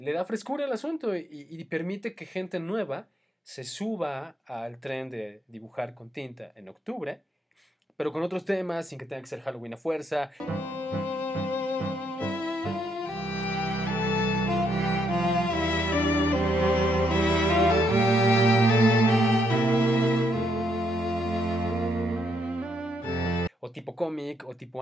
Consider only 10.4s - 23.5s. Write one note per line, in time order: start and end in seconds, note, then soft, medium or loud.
10.48 10.56 G2 medium
10.48 10.56 E3 medium
10.48 12.24 C4 medium
10.48 12.18 C5 loud
10.91 10.99 G2 medium
10.91 11.01 E3 medium
11.35 11.43 G2 medium
11.35 11.43 E3 medium
11.80 11.88 G2 medium
11.80 11.88 E3 medium
12.20 12.29 G2 medium
12.20 12.29 D3 medium
12.20 12.67 E4 medium
12.20 12.65 E5 medium
12.63 12.72 G2 medium
12.63 12.73 D3 medium
12.63 13.10 F4 medium
12.63 13.07 F5 medium
13.05 15.48 C2 medium
13.05 14.65 E3 medium
13.05 13.91 G4 medium
13.05 13.88 G5 loud
13.87 14.48 A4 medium
13.87 14.49 A5 loud
14.48 14.68 F4 medium
14.48 14.67 F5 medium
14.66 15.09 E3 medium
14.66 15.09 G4 medium
14.66 15.07 G5 loud
15.08 15.51 F3 medium
15.08 15.51 F5 loud
15.12 15.54 F4 medium
15.50 17.86 E2 medium
15.50 16.31 G3 medium
15.50 15.94 E4 loud
15.50 15.93 E5 loud
15.92 16.35 D4 medium
15.92 16.34 D5 loud
16.32 17.10 G3 medium
16.32 17.12 C4 loud
16.32 17.12 C5 loud
17.11 17.89 G3 loud
17.11 17.51 E4 loud
17.11 17.52 E5 loud
17.50 17.71 F4 loud
17.50 17.72 F5 loud
17.70 17.91 A4 loud
17.70 17.89 A5 loud
17.89 19.51 A#2 loud
17.89 18.68 G3 medium
17.89 18.72 G4 loud
17.89 18.71 G5 loud
18.69 19.47 A3 medium
18.69 19.08 A4 loud
18.69 19.11 A5 loud
19.08 19.52 G4 loud
19.08 19.51 G5 loud
19.49 20.34 C3 medium
19.49 20.35 A#3 medium
19.49 20.34 E4 medium
19.49 20.34 E5 loud
20.32 22.82 F2 medium
20.32 21.15 A3 medium
20.32 22.59 F4 medium
20.32 22.56 F5 medium
21.23 21.71 A3 medium
21.70 22.17 A#3 medium
22.15 22.63 C4 medium
22.62 23.04 D4 medium
23.03 23.47 F2 medium
23.03 23.27 C3 medium
23.03 23.47 A4 medium
23.03 23.47 A5 loud
23.25 23.47 F3 medium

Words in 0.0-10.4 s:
le da frescura al asunto y, y permite que gente nueva se suba al tren de dibujar con tinta en octubre, pero con otros temas, sin que tenga que ser Halloween a fuerza,